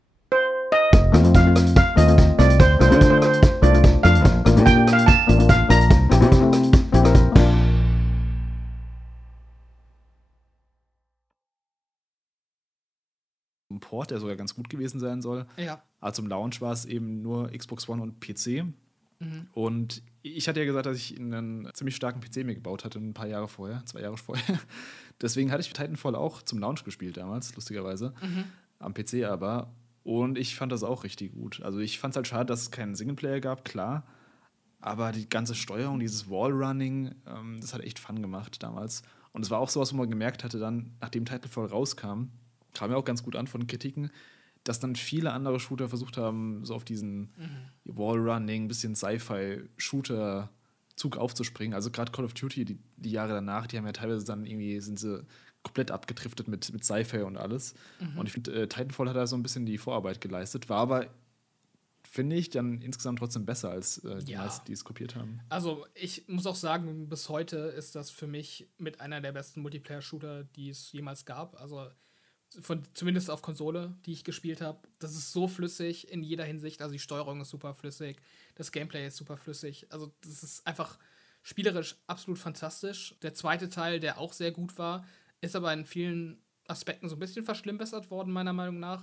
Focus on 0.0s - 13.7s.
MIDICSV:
0, 0, Header, 1, 5, 480
1, 0, Start_track
1, 0, Key_signature, -2, "major"
1, 0, Tempo, 414651
1, 1081, Time_signature, 4, 2, 24, 8
1, 15865, End_track
2, 0, Start_track
2, 0, Title_t, "Steel pan"
2, 0, Program_c, 0, 114
2, 368, Note_on_c, 0, 72, 77
2, 835, Note_on_c, 0, 75, 90
2, 859, Note_off_c, 0, 72, 0
2, 1512, Note_off_c, 0, 75, 0
2, 1566, Note_on_c, 0, 77, 70
2, 2031, Note_off_c, 0, 77, 0
2, 2045, Note_on_c, 0, 77, 80
2, 2282, Note_on_c, 0, 75, 75
2, 2290, Note_off_c, 0, 77, 0
2, 2727, Note_off_c, 0, 75, 0
2, 2763, Note_on_c, 0, 74, 86
2, 3007, Note_on_c, 0, 72, 80
2, 3009, Note_off_c, 0, 74, 0
2, 3233, Note_off_c, 0, 72, 0
2, 3247, Note_on_c, 0, 72, 73
2, 3326, Note_off_c, 0, 72, 0
2, 3342, Note_on_c, 0, 72, 55
2, 3403, Note_off_c, 0, 72, 0
2, 3417, Note_on_c, 0, 72, 58
2, 3486, Note_off_c, 0, 72, 0
2, 3500, Note_on_c, 0, 72, 58
2, 3579, Note_off_c, 0, 72, 0
2, 3592, Note_on_c, 0, 72, 71
2, 3669, Note_off_c, 0, 72, 0
2, 3681, Note_on_c, 0, 72, 51
2, 3754, Note_off_c, 0, 72, 0
2, 3768, Note_on_c, 0, 72, 62
2, 3846, Note_off_c, 0, 72, 0
2, 4201, Note_on_c, 0, 74, 76
2, 4669, Note_on_c, 0, 77, 97
2, 4693, Note_off_c, 0, 74, 0
2, 5345, Note_off_c, 0, 77, 0
2, 5391, Note_on_c, 0, 79, 90
2, 5706, Note_on_c, 0, 77, 82
2, 5722, Note_off_c, 0, 79, 0
2, 5863, Note_on_c, 0, 81, 91
2, 5875, Note_off_c, 0, 77, 0
2, 6357, Note_on_c, 0, 77, 85
2, 6362, Note_off_c, 0, 81, 0
2, 6464, Note_off_c, 0, 77, 0
2, 6602, Note_on_c, 0, 82, 93
2, 8229, Note_off_c, 0, 82, 0
2, 15865, End_track
3, 0, Start_track
3, 0, Title_t, "Steel pan"
3, 0, Program_c, 1, 114
3, 1299, Note_on_c, 1, 57, 77
3, 1311, Note_on_c, 1, 60, 69
3, 1323, Note_on_c, 1, 65, 88
3, 1384, Note_off_c, 1, 57, 0
3, 1390, Note_off_c, 1, 60, 0
3, 1396, Note_off_c, 1, 65, 0
3, 1431, Note_on_c, 1, 57, 63
3, 1445, Note_on_c, 1, 60, 59
3, 1455, Note_on_c, 1, 65, 68
3, 1579, Note_off_c, 1, 57, 0
3, 1586, Note_off_c, 1, 60, 0
3, 1591, Note_off_c, 1, 65, 0
3, 1679, Note_on_c, 1, 57, 55
3, 1689, Note_on_c, 1, 60, 49
3, 1700, Note_on_c, 1, 65, 65
3, 2038, Note_off_c, 1, 57, 0
3, 2043, Note_off_c, 1, 60, 0
3, 2049, Note_off_c, 1, 65, 0
3, 2270, Note_on_c, 1, 57, 72
3, 2278, Note_on_c, 1, 60, 64
3, 2291, Note_on_c, 1, 65, 76
3, 2350, Note_off_c, 1, 57, 0
3, 2354, Note_off_c, 1, 60, 0
3, 2360, Note_off_c, 1, 65, 0
3, 2397, Note_on_c, 1, 57, 67
3, 2408, Note_on_c, 1, 60, 62
3, 2421, Note_on_c, 1, 65, 72
3, 2616, Note_off_c, 1, 57, 0
3, 2621, Note_off_c, 1, 60, 0
3, 2628, Note_off_c, 1, 65, 0
3, 2763, Note_on_c, 1, 57, 64
3, 2771, Note_on_c, 1, 60, 60
3, 2785, Note_on_c, 1, 65, 69
3, 3002, Note_off_c, 1, 57, 0
3, 3005, Note_off_c, 1, 60, 0
3, 3013, Note_off_c, 1, 65, 0
3, 3232, Note_on_c, 1, 57, 65
3, 3242, Note_on_c, 1, 62, 65
3, 3254, Note_on_c, 1, 65, 72
3, 3310, Note_off_c, 1, 57, 0
3, 3315, Note_off_c, 1, 62, 0
3, 3321, Note_off_c, 1, 65, 0
3, 3356, Note_on_c, 1, 57, 63
3, 3365, Note_on_c, 1, 62, 62
3, 3379, Note_on_c, 1, 65, 79
3, 3500, Note_off_c, 1, 57, 0
3, 3505, Note_off_c, 1, 62, 0
3, 3512, Note_off_c, 1, 65, 0
3, 3596, Note_on_c, 1, 57, 62
3, 3605, Note_on_c, 1, 62, 59
3, 3621, Note_on_c, 1, 65, 63
3, 3955, Note_off_c, 1, 57, 0
3, 3959, Note_off_c, 1, 62, 0
3, 3967, Note_off_c, 1, 65, 0
3, 4190, Note_on_c, 1, 57, 63
3, 4203, Note_on_c, 1, 62, 69
3, 4213, Note_on_c, 1, 65, 79
3, 4268, Note_off_c, 1, 57, 0
3, 4274, Note_off_c, 1, 62, 0
3, 4279, Note_off_c, 1, 65, 0
3, 4316, Note_on_c, 1, 57, 63
3, 4327, Note_on_c, 1, 62, 61
3, 4339, Note_on_c, 1, 65, 76
3, 4534, Note_off_c, 1, 57, 0
3, 4539, Note_off_c, 1, 62, 0
3, 4545, Note_off_c, 1, 65, 0
3, 4668, Note_on_c, 1, 57, 61
3, 4677, Note_on_c, 1, 62, 61
3, 4693, Note_on_c, 1, 65, 68
3, 4912, Note_off_c, 1, 57, 0
3, 4916, Note_off_c, 1, 62, 0
3, 4924, Note_off_c, 1, 65, 0
3, 5150, Note_on_c, 1, 58, 73
3, 5163, Note_on_c, 1, 62, 59
3, 5174, Note_on_c, 1, 65, 76
3, 5227, Note_off_c, 1, 58, 0
3, 5234, Note_off_c, 1, 62, 0
3, 5239, Note_off_c, 1, 65, 0
3, 5276, Note_on_c, 1, 58, 61
3, 5287, Note_on_c, 1, 62, 62
3, 5300, Note_on_c, 1, 67, 74
3, 5418, Note_off_c, 1, 58, 0
3, 5424, Note_off_c, 1, 62, 0
3, 5430, Note_off_c, 1, 67, 0
3, 5508, Note_on_c, 1, 58, 55
3, 5517, Note_on_c, 1, 62, 55
3, 5528, Note_on_c, 1, 67, 65
3, 5869, Note_off_c, 1, 58, 0
3, 5873, Note_off_c, 1, 62, 0
3, 5879, Note_off_c, 1, 67, 0
3, 6100, Note_on_c, 1, 58, 71
3, 6114, Note_on_c, 1, 62, 67
3, 6122, Note_on_c, 1, 65, 75
3, 6181, Note_off_c, 1, 58, 0
3, 6188, Note_off_c, 1, 62, 0
3, 6192, Note_off_c, 1, 65, 0
3, 6227, Note_on_c, 1, 58, 65
3, 6239, Note_on_c, 1, 62, 58
3, 6252, Note_on_c, 1, 65, 70
3, 6447, Note_off_c, 1, 58, 0
3, 6453, Note_off_c, 1, 62, 0
3, 6459, Note_off_c, 1, 65, 0
3, 6582, Note_on_c, 1, 58, 63
3, 6592, Note_on_c, 1, 62, 61
3, 6604, Note_on_c, 1, 65, 72
3, 6827, Note_off_c, 1, 58, 0
3, 6832, Note_off_c, 1, 62, 0
3, 6838, Note_off_c, 1, 65, 0
3, 7056, Note_on_c, 1, 60, 65
3, 7068, Note_on_c, 1, 64, 58
3, 7078, Note_on_c, 1, 67, 80
3, 7138, Note_off_c, 1, 60, 0
3, 7144, Note_off_c, 1, 64, 0
3, 7149, Note_off_c, 1, 67, 0
3, 7183, Note_on_c, 1, 60, 76
3, 7189, Note_on_c, 1, 64, 74
3, 7204, Note_on_c, 1, 67, 87
3, 7330, Note_off_c, 1, 60, 0
3, 7333, Note_off_c, 1, 64, 0
3, 7340, Note_off_c, 1, 67, 0
3, 7417, Note_on_c, 1, 60, 73
3, 7428, Note_on_c, 1, 64, 61
3, 7440, Note_on_c, 1, 57, 77
3, 7782, Note_off_c, 1, 60, 0
3, 7788, Note_off_c, 1, 64, 0
3, 7793, Note_off_c, 1, 57, 0
3, 8018, Note_on_c, 1, 60, 84
3, 8030, Note_on_c, 1, 64, 74
3, 8043, Note_on_c, 1, 67, 87
3, 8098, Note_off_c, 1, 60, 0
3, 8104, Note_off_c, 1, 64, 0
3, 8111, Note_off_c, 1, 67, 0
3, 8142, Note_on_c, 1, 60, 82
3, 8156, Note_on_c, 1, 64, 67
3, 8168, Note_on_c, 1, 70, 81
3, 8363, Note_off_c, 1, 60, 0
3, 8370, Note_off_c, 1, 64, 0
3, 8376, Note_off_c, 1, 70, 0
3, 8472, Note_on_c, 1, 58, 71
3, 8518, Note_on_c, 1, 62, 70
3, 8559, Note_on_c, 1, 65, 78
3, 13030, Note_off_c, 1, 58, 0
3, 13077, Note_off_c, 1, 62, 0
3, 13118, Note_off_c, 1, 65, 0
3, 15865, End_track
4, 0, Start_track
4, 0, Title_t, "Fingered electric bass"
4, 0, Program_c, 2, 33
4, 1075, Note_on_c, 2, 29, 77
4, 1269, Note_off_c, 2, 29, 0
4, 1314, Note_on_c, 2, 39, 77
4, 1436, Note_off_c, 2, 39, 0
4, 1436, Note_on_c, 2, 41, 88
4, 2107, Note_off_c, 2, 41, 0
4, 2282, Note_on_c, 2, 39, 69
4, 2664, Note_off_c, 2, 39, 0
4, 2765, Note_on_c, 2, 36, 79
4, 3007, Note_off_c, 2, 36, 0
4, 3007, Note_on_c, 2, 38, 86
4, 3195, Note_off_c, 2, 38, 0
4, 3245, Note_on_c, 2, 36, 73
4, 3365, Note_on_c, 2, 50, 77
4, 3383, Note_off_c, 2, 36, 0
4, 4031, Note_off_c, 2, 50, 0
4, 4194, Note_on_c, 2, 36, 75
4, 4578, Note_off_c, 2, 36, 0
4, 4682, Note_on_c, 2, 41, 74
4, 4918, Note_off_c, 2, 41, 0
4, 4918, Note_on_c, 2, 34, 86
4, 5109, Note_off_c, 2, 34, 0
4, 5163, Note_on_c, 2, 33, 79
4, 5288, Note_on_c, 2, 46, 85
4, 5305, Note_off_c, 2, 33, 0
4, 5950, Note_off_c, 2, 46, 0
4, 6125, Note_on_c, 2, 33, 71
4, 6503, Note_off_c, 2, 33, 0
4, 6596, Note_on_c, 2, 34, 84
4, 6839, Note_off_c, 2, 34, 0
4, 6839, Note_on_c, 2, 36, 90
4, 7028, Note_off_c, 2, 36, 0
4, 7078, Note_on_c, 2, 34, 76
4, 7198, Note_on_c, 2, 48, 88
4, 7215, Note_off_c, 2, 34, 0
4, 7864, Note_off_c, 2, 48, 0
4, 8029, Note_on_c, 2, 34, 74
4, 8413, Note_off_c, 2, 34, 0
4, 8512, Note_on_c, 2, 34, 85
4, 13070, Note_off_c, 2, 34, 0
4, 15865, End_track
5, 0, Start_track
5, 0, Title_t, "Drums"
5, 1076, Note_on_c, 9, 42, 55
5, 1077, Note_on_c, 9, 36, 98
5, 1192, Note_off_c, 9, 42, 0
5, 1193, Note_off_c, 9, 36, 0
5, 1320, Note_on_c, 9, 37, 74
5, 1320, Note_on_c, 9, 42, 74
5, 1435, Note_off_c, 9, 37, 0
5, 1435, Note_off_c, 9, 42, 0
5, 1438, Note_on_c, 9, 42, 50
5, 1554, Note_off_c, 9, 42, 0
5, 1554, Note_on_c, 9, 42, 56
5, 1558, Note_on_c, 9, 36, 75
5, 1670, Note_off_c, 9, 42, 0
5, 1674, Note_off_c, 9, 36, 0
5, 1801, Note_on_c, 9, 37, 78
5, 1801, Note_on_c, 9, 42, 74
5, 1917, Note_off_c, 9, 37, 0
5, 1917, Note_off_c, 9, 42, 0
5, 1928, Note_on_c, 9, 42, 51
5, 2041, Note_off_c, 9, 42, 0
5, 2041, Note_on_c, 9, 42, 53
5, 2042, Note_on_c, 9, 36, 94
5, 2156, Note_off_c, 9, 42, 0
5, 2157, Note_off_c, 9, 36, 0
5, 2286, Note_on_c, 9, 42, 82
5, 2402, Note_off_c, 9, 42, 0
5, 2408, Note_on_c, 9, 42, 55
5, 2524, Note_off_c, 9, 42, 0
5, 2524, Note_on_c, 9, 36, 75
5, 2525, Note_on_c, 9, 42, 54
5, 2640, Note_off_c, 9, 36, 0
5, 2641, Note_off_c, 9, 42, 0
5, 2771, Note_on_c, 9, 37, 65
5, 2771, Note_on_c, 9, 42, 72
5, 2887, Note_off_c, 9, 37, 0
5, 2887, Note_off_c, 9, 42, 0
5, 2893, Note_on_c, 9, 42, 56
5, 3007, Note_on_c, 9, 36, 95
5, 3009, Note_off_c, 9, 42, 0
5, 3009, Note_on_c, 9, 42, 60
5, 3122, Note_off_c, 9, 36, 0
5, 3124, Note_off_c, 9, 42, 0
5, 3253, Note_on_c, 9, 37, 72
5, 3253, Note_on_c, 9, 42, 68
5, 3368, Note_off_c, 9, 37, 0
5, 3368, Note_off_c, 9, 42, 0
5, 3376, Note_on_c, 9, 42, 55
5, 3486, Note_on_c, 9, 36, 76
5, 3491, Note_off_c, 9, 42, 0
5, 3491, Note_on_c, 9, 42, 58
5, 3602, Note_off_c, 9, 36, 0
5, 3607, Note_off_c, 9, 42, 0
5, 3725, Note_on_c, 9, 37, 69
5, 3725, Note_on_c, 9, 42, 62
5, 3841, Note_off_c, 9, 37, 0
5, 3841, Note_off_c, 9, 42, 0
5, 3858, Note_on_c, 9, 42, 57
5, 3967, Note_on_c, 9, 36, 99
5, 3973, Note_off_c, 9, 42, 0
5, 3973, Note_on_c, 9, 42, 55
5, 4083, Note_off_c, 9, 36, 0
5, 4089, Note_off_c, 9, 42, 0
5, 4206, Note_on_c, 9, 42, 65
5, 4322, Note_off_c, 9, 42, 0
5, 4332, Note_on_c, 9, 42, 51
5, 4443, Note_off_c, 9, 42, 0
5, 4443, Note_on_c, 9, 42, 55
5, 4444, Note_on_c, 9, 36, 80
5, 4559, Note_off_c, 9, 42, 0
5, 4560, Note_off_c, 9, 36, 0
5, 4683, Note_on_c, 9, 37, 68
5, 4683, Note_on_c, 9, 42, 70
5, 4799, Note_off_c, 9, 37, 0
5, 4799, Note_off_c, 9, 42, 0
5, 4803, Note_on_c, 9, 42, 55
5, 4919, Note_off_c, 9, 42, 0
5, 4921, Note_on_c, 9, 36, 94
5, 4923, Note_on_c, 9, 42, 53
5, 5037, Note_off_c, 9, 36, 0
5, 5039, Note_off_c, 9, 42, 0
5, 5161, Note_on_c, 9, 37, 76
5, 5161, Note_on_c, 9, 42, 76
5, 5277, Note_off_c, 9, 37, 0
5, 5277, Note_off_c, 9, 42, 0
5, 5286, Note_on_c, 9, 42, 55
5, 5401, Note_on_c, 9, 36, 77
5, 5402, Note_off_c, 9, 42, 0
5, 5402, Note_on_c, 9, 42, 57
5, 5517, Note_off_c, 9, 36, 0
5, 5518, Note_off_c, 9, 42, 0
5, 5641, Note_on_c, 9, 37, 74
5, 5641, Note_on_c, 9, 42, 74
5, 5757, Note_off_c, 9, 37, 0
5, 5757, Note_off_c, 9, 42, 0
5, 5770, Note_on_c, 9, 42, 58
5, 5880, Note_on_c, 9, 36, 98
5, 5884, Note_off_c, 9, 42, 0
5, 5884, Note_on_c, 9, 42, 58
5, 5996, Note_off_c, 9, 36, 0
5, 5999, Note_off_c, 9, 42, 0
5, 6124, Note_on_c, 9, 42, 69
5, 6239, Note_off_c, 9, 42, 0
5, 6247, Note_on_c, 9, 42, 58
5, 6358, Note_on_c, 9, 36, 76
5, 6361, Note_off_c, 9, 42, 0
5, 6361, Note_on_c, 9, 42, 60
5, 6474, Note_off_c, 9, 36, 0
5, 6477, Note_off_c, 9, 42, 0
5, 6599, Note_on_c, 9, 37, 68
5, 6599, Note_on_c, 9, 42, 81
5, 6715, Note_off_c, 9, 37, 0
5, 6715, Note_off_c, 9, 42, 0
5, 6723, Note_on_c, 9, 42, 51
5, 6834, Note_off_c, 9, 42, 0
5, 6834, Note_on_c, 9, 42, 56
5, 6836, Note_on_c, 9, 36, 96
5, 6950, Note_off_c, 9, 42, 0
5, 6951, Note_off_c, 9, 36, 0
5, 7078, Note_on_c, 9, 37, 81
5, 7078, Note_on_c, 9, 42, 77
5, 7193, Note_off_c, 9, 37, 0
5, 7193, Note_off_c, 9, 42, 0
5, 7198, Note_on_c, 9, 42, 56
5, 7314, Note_off_c, 9, 42, 0
5, 7315, Note_on_c, 9, 36, 78
5, 7316, Note_on_c, 9, 42, 54
5, 7430, Note_off_c, 9, 36, 0
5, 7432, Note_off_c, 9, 42, 0
5, 7555, Note_on_c, 9, 37, 72
5, 7555, Note_on_c, 9, 42, 70
5, 7671, Note_off_c, 9, 37, 0
5, 7671, Note_off_c, 9, 42, 0
5, 7677, Note_on_c, 9, 42, 55
5, 7790, Note_off_c, 9, 42, 0
5, 7790, Note_on_c, 9, 42, 54
5, 7794, Note_on_c, 9, 36, 103
5, 7905, Note_off_c, 9, 42, 0
5, 7909, Note_off_c, 9, 36, 0
5, 8033, Note_on_c, 9, 42, 76
5, 8149, Note_off_c, 9, 42, 0
5, 8158, Note_on_c, 9, 37, 72
5, 8158, Note_on_c, 9, 42, 56
5, 8273, Note_off_c, 9, 42, 0
5, 8273, Note_on_c, 9, 42, 58
5, 8274, Note_off_c, 9, 37, 0
5, 8274, Note_on_c, 9, 36, 75
5, 8389, Note_off_c, 9, 42, 0
5, 8390, Note_off_c, 9, 36, 0
5, 8515, Note_on_c, 9, 49, 79
5, 8516, Note_on_c, 9, 36, 90
5, 8630, Note_off_c, 9, 49, 0
5, 8631, Note_off_c, 9, 36, 0
5, 15865, End_track
0, 0, End_of_file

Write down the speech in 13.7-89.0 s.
ein Port, der sogar ganz gut gewesen sein soll. Ja. Aber zum Launch war es eben nur Xbox One und PC. Mhm. Und ich hatte ja gesagt, dass ich einen ziemlich starken PC mir gebaut hatte, ein paar Jahre vorher, zwei Jahre vorher. Deswegen hatte ich Titanfall auch zum Launch gespielt damals, lustigerweise. Mhm. Am PC aber. Und ich fand das auch richtig gut. Also ich fand es halt schade, dass es keinen Singleplayer gab, klar. Aber die ganze Steuerung, dieses Wallrunning, ähm, das hat echt Fun gemacht damals. Und es war auch so was, wo man gemerkt hatte, dann, nachdem Titanfall rauskam, kam ja auch ganz gut an von Kritiken, dass dann viele andere Shooter versucht haben, so auf diesen mhm. Wallrunning, bisschen Sci-Fi-Shooter-Zug aufzuspringen. Also gerade Call of Duty, die, die Jahre danach, die haben ja teilweise dann irgendwie, sind sie komplett abgedriftet mit, mit Sci-Fi und alles. Mhm. Und ich finde, äh, Titanfall hat da so ein bisschen die Vorarbeit geleistet, war aber finde ich dann insgesamt trotzdem besser als äh, die ja. meisten, die es kopiert haben. Also ich muss auch sagen, bis heute ist das für mich mit einer der besten Multiplayer-Shooter, die es jemals gab. Also von, zumindest auf Konsole, die ich gespielt habe. Das ist so flüssig in jeder Hinsicht. Also die Steuerung ist super flüssig, das Gameplay ist super flüssig. Also das ist einfach spielerisch absolut fantastisch. Der zweite Teil, der auch sehr gut war, ist aber in vielen Aspekten so ein bisschen verschlimmbessert worden, meiner Meinung nach.